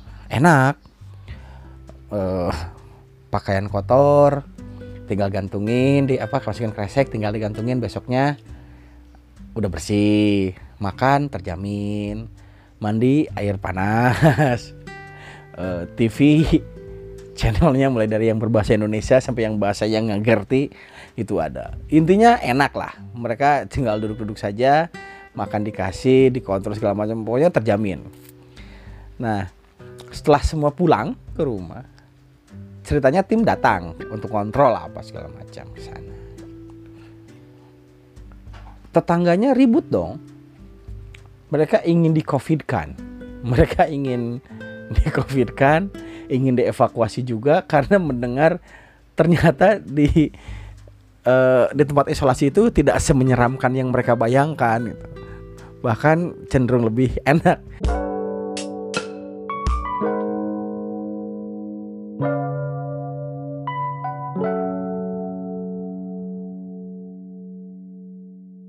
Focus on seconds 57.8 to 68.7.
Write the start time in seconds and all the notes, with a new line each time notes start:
57.83 G3 D4 A4 B4, kick, closed hi-hat
57.87 C#5 F5
57.95 F#5
58.57 closed hi-hat
58.94 cross-stick, closed hi-hat
59.50 C#6
59.67 D6, kick, closed hi-hat
59.85 B5
60.01 G#3 D#4 A#4 C5
60.06 F#5
62.19 C#3 C#4 B4
62.23 D5 F5
63.67 B5
64.04 F#5
64.36 F#3 C#4
64.41 A4 E5
64.46 F#5